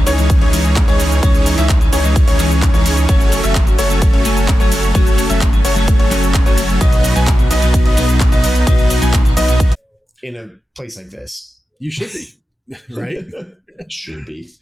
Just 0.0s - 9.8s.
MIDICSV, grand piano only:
0, 0, Header, 1, 2, 480
1, 0, Start_track
1, 0, Tempo, 465116
1, 1267, Time_signature, 4, 2, 24, 8
1, 10068, End_track
2, 0, Start_track
2, 0, Title_t, "Grand piano"
2, 0, Program_c, 0, 0
2, 68, Note_on_c, 0, 73, 97
2, 399, Note_off_c, 0, 73, 0
2, 428, Note_on_c, 0, 73, 83
2, 879, Note_off_c, 0, 73, 0
2, 908, Note_on_c, 0, 73, 98
2, 1239, Note_off_c, 0, 73, 0
2, 1267, Note_on_c, 0, 73, 101
2, 1598, Note_off_c, 0, 73, 0
2, 1627, Note_on_c, 0, 76, 84
2, 1780, Note_off_c, 0, 76, 0
2, 1987, Note_on_c, 0, 73, 95
2, 2318, Note_off_c, 0, 73, 0
2, 2348, Note_on_c, 0, 73, 88
2, 2799, Note_off_c, 0, 73, 0
2, 2827, Note_on_c, 0, 73, 90
2, 3158, Note_off_c, 0, 73, 0
2, 3187, Note_on_c, 0, 73, 101
2, 3518, Note_off_c, 0, 73, 0
2, 3547, Note_on_c, 0, 76, 85
2, 3700, Note_off_c, 0, 76, 0
2, 3907, Note_on_c, 0, 73, 96
2, 4238, Note_off_c, 0, 73, 0
2, 4267, Note_on_c, 0, 73, 82
2, 4718, Note_off_c, 0, 73, 0
2, 4747, Note_on_c, 0, 73, 99
2, 5078, Note_off_c, 0, 73, 0
2, 5107, Note_on_c, 0, 73, 102
2, 5438, Note_off_c, 0, 73, 0
2, 5467, Note_on_c, 0, 76, 88
2, 5620, Note_off_c, 0, 76, 0
2, 5828, Note_on_c, 0, 73, 90
2, 6159, Note_off_c, 0, 73, 0
2, 6186, Note_on_c, 0, 73, 87
2, 6638, Note_off_c, 0, 73, 0
2, 6667, Note_on_c, 0, 73, 97
2, 6998, Note_off_c, 0, 73, 0
2, 7027, Note_on_c, 0, 75, 108
2, 7358, Note_off_c, 0, 75, 0
2, 7387, Note_on_c, 0, 80, 85
2, 7540, Note_off_c, 0, 80, 0
2, 7747, Note_on_c, 0, 75, 93
2, 8078, Note_off_c, 0, 75, 0
2, 8107, Note_on_c, 0, 75, 84
2, 8558, Note_off_c, 0, 75, 0
2, 8587, Note_on_c, 0, 75, 91
2, 8918, Note_off_c, 0, 75, 0
2, 8947, Note_on_c, 0, 75, 103
2, 9278, Note_off_c, 0, 75, 0
2, 9307, Note_on_c, 0, 80, 80
2, 9460, Note_off_c, 0, 80, 0
2, 9667, Note_on_c, 0, 75, 98
2, 9999, Note_off_c, 0, 75, 0
2, 10027, Note_on_c, 0, 75, 85
2, 10068, Note_off_c, 0, 75, 0
2, 10068, End_track
0, 0, End_of_file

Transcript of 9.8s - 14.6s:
in a place like this." You should be. right? Should be.